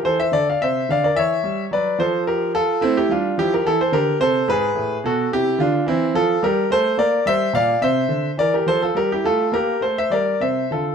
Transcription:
0.03 E3 A4 C5
0.20 C5 E5
0.32 D3 A4 D5
0.50 D5 F5
0.61 C3 C5 E5
0.89 D3 D5 F5
1.04 A#4 D5
1.15 E3 C#5 E5
1.44 G3
1.71 F#3 B4 D5
1.99 F3 A4 C5
2.27 G4 A#4
2.55 F4 A4
2.81 A3 C4 E4
2.97 E4 G4
3.09 G3 D4 F4
3.38 F3 E4 G4
3.54 G4 A#4
3.65 E3 E4 A4
3.81 A4 C5
3.92 D3 G4 A#4
4.20 C3 A4 C5
4.48 G#2 G#4 B4
4.75 A2
5.04 B2 F#4 A4
5.32 C3 E4 G4
5.58 D3 D4 F4
5.86 E3 C4 E4
6.14 F3 F4 A4
6.43 G3 G4 A#4
6.70 A3 A4 C5
6.98 A#3 A#4 D5
7.26 G3 C5 E5
7.53 A#2 D5 F5
7.81 C3 C5 E5
8.09 D3
8.37 E3 A#4 D5
8.54 G4 A#4
8.66 F3 A4 C5
8.83 F4 A4
8.95 G3 G4 A#4
9.12 E4 G4
9.24 A3 F4 A4
9.52 A#3 G4 A#4
9.81 A3 A4 C5
9.98 C5 E5
10.10 G3 A#4 D5
10.40 C3 C5 E5
10.71 D3 F4 A4

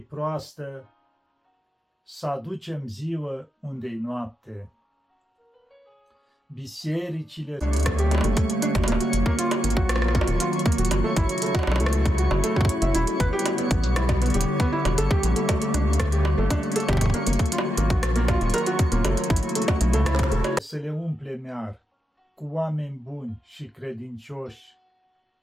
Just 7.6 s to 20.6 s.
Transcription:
Already playing: D3 G3 A3 A#3 C#4 G4 C#5
7.61 C#2 D4, closed hi-hat
7.73 D2, closed hi-hat
7.76 closed hi-hat
7.80 closed hi-hat
7.83 cross-stick, closed hi-hat
7.86 A3, kick, closed hi-hat
7.99 G4, closed hi-hat
8.11 closed hi-hat, high bongo
8.15 high bongo
8.18 high bongo
8.21 G1 A3, closed hi-hat, high bongo
8.37 A3, kick, closed hi-hat
8.50 closed hi-hat
8.62 D4, closed hi-hat
8.75 G1, kick, closed hi-hat, high bongo
8.84 high bongo
8.88 D#1 D#3 F#3 A#3 F4 F#4, closed hi-hat
8.92 high bongo
9.01 F#4, closed hi-hat
9.13 F#1, closed hi-hat
9.26 A#3, kick
9.39 F4, closed hi-hat
9.51 closed hi-hat, high bongo
9.64 G#1 A#3, closed hi-hat
9.70 closed hi-hat
9.77 A#1 F#4, kick
9.89 cross-stick, closed hi-hat
9.96 cross-stick
10.02 A#3, cross-stick
10.08 cross-stick
10.15 A#3, kick, closed hi-hat
10.21 high bongo
10.28 D#1, closed hi-hat
10.40 F4, closed hi-hat
10.53 closed hi-hat
10.59 closed hi-hat
10.66 A#3, kick, closed hi-hat
10.72 closed hi-hat
10.78 D#1 F#4, closed hi-hat
10.85 closed hi-hat
10.91 F#1 C#3 A3 E4, closed hi-hat, high bongo
11.04 A3
11.16 A1 E4, kick, closed hi-hat
11.29 closed hi-hat
11.38 closed hi-hat
11.42 A3, closed hi-hat
11.46 closed hi-hat
11.55 F#4, kick, closed hi-hat, high bongo
11.59 high bongo
11.63 high bongo
11.67 B1, high bongo
11.72 high bongo
11.76 high bongo
11.80 C#2 A3, closed hi-hat
11.86 cross-stick
11.93 A3, closed hi-hat
12.06 kick, closed hi-hat
12.18 F#4, closed hi-hat
12.31 F#1, high bongo
12.44 A3, closed hi-hat
12.56 F#4, kick
12.61 kick
12.65 kick
12.69 closed hi-hat
12.82 F#1 E5, closed hi-hat
12.94 E1 D3 G3 B3 E4 G4, closed hi-hat
13.07 closed hi-hat
13.20 G1 B4, kick, closed hi-hat
13.33 G4
13.39 closed hi-hat
13.46 closed hi-hat, high bongo
13.58 B3, closed hi-hat
13.71 A1 B3, kick, closed hi-hat
13.83 B1, closed hi-hat
13.96 E4, cross-stick, closed hi-hat
14.09 kick, closed hi-hat, high bongo
14.22 B3, closed hi-hat
14.26 closed hi-hat
14.30 closed hi-hat
14.34 E1 G4, closed hi-hat
14.41 closed hi-hat
14.60 B3, kick, closed hi-hat
14.72 E4
14.85 E1, closed hi-hat, high bongo
14.98 G1 A3 A#3 A4, closed hi-hat
15.11 G4, kick
15.23 A#1, closed hi-hat
15.36 A3, closed hi-hat
15.49 A3, kick, closed hi-hat, high bongo
15.62 closed hi-hat
15.74 C#2 D4, closed hi-hat
15.87 D2
15.93 closed hi-hat
16.00 A3, kick, cross-stick, closed hi-hat
16.12 G4, closed hi-hat
16.25 high bongo
16.38 G1 A3
16.50 D4, kick, closed hi-hat
16.63 closed hi-hat
16.72 closed hi-hat
16.76 A4, closed hi-hat
16.80 closed hi-hat
16.89 G1 G4, kick, closed hi-hat, high bongo
16.93 kick
16.97 kick
17.01 D#1 D#3 F#3 F4 F#4, kick, closed hi-hat
17.05 kick
17.10 kick
17.14 A#3, closed hi-hat
17.27 F#1 A#3, closed hi-hat
17.33 closed hi-hat
17.39 kick, closed hi-hat
17.46 closed hi-hat
17.52 F4, closed hi-hat
17.58 high bongo
17.77 G#1 A#3, closed hi-hat
17.90 A#1 F#4, kick, closed hi-hat
18.03 cross-stick, closed hi-hat
18.16 A#3, closed hi-hat
18.28 F4, kick, closed hi-hat, high bongo
18.41 D#1, closed hi-hat
18.50 closed hi-hat
18.54 A#4, closed hi-hat
18.58 closed hi-hat
18.66 F#4, closed hi-hat
18.79 kick, closed hi-hat
18.92 D#1 A#3, closed hi-hat
19.04 F#1 C#3 A3 E4 F#4, closed hi-hat, high bongo
19.17 closed hi-hat
19.24 closed hi-hat
19.30 A1 E4, kick, closed hi-hat
19.36 closed hi-hat
19.43 closed hi-hat
19.49 closed hi-hat
19.55 A3, closed hi-hat
19.62 closed hi-hat
19.68 F#4, kick, closed hi-hat, high bongo
19.81 B1, closed hi-hat
19.93 C#2 A3, closed hi-hat
20.06 E4, cross-stick, snare, closed hi-hat
20.15 snare
20.19 kick, closed hi-hat
20.23 snare
20.32 E1 A4, closed hi-hat
20.44 C#5, closed hi-hat, high bongo

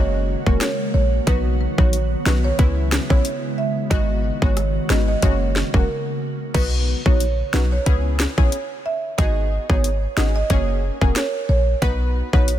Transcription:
Already playing: F#1 C#3 G#3 A#3 C#4 F#4
0.46 E1 G#3 A#3 C#4 F#4 A#4, kick
0.61 C#5, snare, closed hi-hat
0.94 A#1 C#5
1.27 B1 D#3 F#3 B3 D#4 F#4 B4, kick, closed hi-hat
1.78 A#1 F#3 B3 D#4 F#4 C#5, kick
1.93 closed hi-hat
2.26 B1 F#3 B3 D#4 F#4 B4, snare
2.44 C#5
2.59 C#2 C#3 G#3 B3 C#4 E4 B4, kick, closed hi-hat
2.92 snare
3.10 A#1 G#3 B3 C#4 E4 C#5, kick
3.25 closed hi-hat
3.58 E5
3.90 G#1 D#3 G#3 B3 D#4 F#4 D#5, kick, closed hi-hat
4.42 G#1 G#3 B3 D#4 F#4 C#5, kick
4.57 cross-stick, closed hi-hat
4.90 G#1 G#3 B3 D#4 F#4 D#5, snare
5.08 D#5
5.22 F#1 C#3 G#3 A#3 C#4 F#4 C#5, kick, closed hi-hat
5.56 snare
5.74 E1 G#3 A#3 C#4 F#4 A#4, kick
6.54 B1 F#3 B3 D#4 F#4 B4, kick, closed hi-hat, crash
7.06 A#1 F#3 B3 D#4 F#4 C#5, kick
7.20 closed hi-hat
7.53 B1 F#3 B3 D#4 F#4 B4, snare
7.72 C#5
7.86 C#2 B3 C#4 E4 G#4 B4, kick, closed hi-hat
8.20 snare
8.38 A#1 B3 C#4 E4 G#4 C#5, kick
8.52 closed hi-hat
8.86 E5
9.18 G#1 B3 D#4 F#4 G#4 D#5, kick, closed hi-hat
9.70 G#1 B3 D#4 F#4 G#4 C#5, kick
9.84 closed hi-hat
10.17 G#1 B3 D#4 F#4 G#4 D#5, snare
10.36 D#5
10.50 F#1 A#3 C#4 F#4 G#4 C#5, kick, closed hi-hat
11.01 E1 A#3 C#4 F#4 G#4 A#4, kick
11.16 C#5, snare, closed hi-hat
11.49 A#1 C#5
11.82 B1 B3 D#4 F#4 B4, kick, closed hi-hat
12.33 A#1 B3 D#4 F#4 B4 C#5, kick
12.48 closed hi-hat

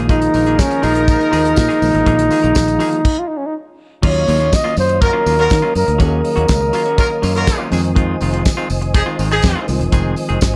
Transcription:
Already playing: A#1 D#3 F3 G#3 A#3 F4 G#4 F5 A#5 D#6
0.09 F3 A#3 D#4 G#4 A#4, kick, closed hi-hat, tambourine
0.22 muted clean electric guitar stroke, closed hi-hat
0.34 A#1 F3 A#3 D#4 A#4, open hi-hat, tambourine
0.46 F3 A#3 D#4 G#4, closed hi-hat
0.59 C#4, kick, snare, tambourine
0.71 muted clean electric guitar stroke, closed hi-hat
0.82 A#1 F3 A#3 D#4 G#4, open hi-hat, tambourine
0.95 muted clean electric guitar stroke, closed hi-hat
1.08 kick, closed hi-hat, tambourine
1.19 muted clean electric guitar stroke, closed hi-hat
1.31 D#2 F3 A#3 D#4 G#4, open hi-hat, tambourine
1.44 muted clean electric guitar stroke, closed hi-hat
1.56 A#2, muted clean electric guitar stroke, kick, snare, tambourine
1.68 F3 A#3 D#4 G#4, closed hi-hat
1.80 A#1 D3 F3 G#3 A#3 F4, open hi-hat, tambourine
1.86 D#3
1.93 A1, muted clean electric guitar stroke, closed hi-hat
2.06 A#1 F3 A#3 D#4 G#4, kick, closed hi-hat
2.18 muted clean electric guitar stroke, closed hi-hat
2.30 F3 A#3 D#4 G#4, open hi-hat, tambourine
2.43 A#1 F3 A#3 D#4 A#4, closed hi-hat
2.55 A#1, kick, snare, tambourine
2.68 muted clean electric guitar stroke, closed hi-hat
2.79 F3 A#3 D#4 G#4, open hi-hat, tambourine
2.92 muted clean electric guitar stroke, closed hi-hat
3.05 kick, crash
3.19 F4
3.28 D#4
3.37 C#4
3.46 D#4
4.02 D#2 D#3 F#3 A#3 C#4 F4 C#5 D#5 F5 D#6, kick, crash, tambourine
4.27 D#2 F#3 A#3 C#4 F4, open hi-hat, tambourine
4.40 F#3 A#3 C#4 F4, closed hi-hat
4.53 D#5, kick, snare, closed hi-hat, tambourine
4.64 F#3 A#3 C#4 F4
4.77 F#2 C5, open hi-hat, tambourine
4.89 muted clean electric guitar stroke, closed hi-hat
5.02 F#3 F4 A#4, muted clean electric guitar stroke, kick, closed hi-hat, tambourine
5.13 F#3 A#3 C#4 F4
5.25 D#2 F#3 A#3 C#4 F4, open hi-hat, tambourine
5.38 F#3 F4 A#4, muted clean electric guitar stroke, closed hi-hat
5.50 D#3, muted clean electric guitar stroke, kick, snare, closed hi-hat, tambourine
5.62 F#3 A#3 C#4 F4
5.75 F#2 A#4, open hi-hat, tambourine
5.87 D2, muted clean electric guitar stroke, closed hi-hat
5.98 D#2 D#3 F#3 A#3 C#4 F#4 G#4 A#4, kick, closed hi-hat, tambourine
6.25 open hi-hat
6.36 D#2 F#3 A#3 C#4 F#4, closed hi-hat
6.48 C#2, muted clean electric guitar stroke, kick, snare, closed hi-hat, tambourine
6.61 muted clean electric guitar stroke
6.73 F#3 A#3 C#4 F4, open hi-hat, tambourine
6.85 F#3 A#3 C#4 F#4, closed hi-hat
6.98 F#3 F4 A#4, kick, closed hi-hat, tambourine
7.10 muted clean electric guitar stroke
7.22 F#2 F#3 A#3 C#4 F4, open hi-hat, tambourine
7.35 F#3 F4 A#4, muted clean electric guitar stroke, closed hi-hat
7.47 kick, snare, closed hi-hat, tambourine
7.59 F#3 A#3 C#4 F4
7.70 F2 D#3 F3 G#3 C4 F4 G#4 C5 G#5, open hi-hat, tambourine
7.84 muted clean electric guitar stroke, closed hi-hat
7.95 D#3 G#3 C4 F4, kick, closed hi-hat
8.21 F1 D#3 G#3 C4 F4, open hi-hat, tambourine
8.33 D#3 G#3 C4 F4, closed hi-hat
8.45 muted clean electric guitar stroke, kick, snare, closed hi-hat, tambourine
8.57 D#3 G#3 C4 F4
8.70 F1, muted clean electric guitar stroke, open hi-hat, tambourine
8.81 muted clean electric guitar stroke, closed hi-hat
8.94 F3 D#4 G#4, muted clean electric guitar stroke, kick, closed hi-hat, tambourine
9.06 D#3 G#3 C4 F4
9.18 G#1 D#3 G#3 C4 F4, open hi-hat, tambourine
9.31 F3 D#4 G#4, muted clean electric guitar stroke, closed hi-hat
9.42 F2, muted clean electric guitar stroke, kick, snare, closed hi-hat, tambourine
9.55 D#3 G#3 C4 F4
9.67 C2 D#3 F3 G#3 C4 F4, muted clean electric guitar stroke, open hi-hat, tambourine
9.80 E1, muted clean electric guitar stroke, closed hi-hat
9.92 F1 D#3 G#3 C4 G#4, kick, closed hi-hat, tambourine
10.16 open hi-hat, tambourine
10.29 F1 D#3 G#3 C4 G#4, closed hi-hat
10.41 G#1, kick, snare, closed hi-hat, tambourine

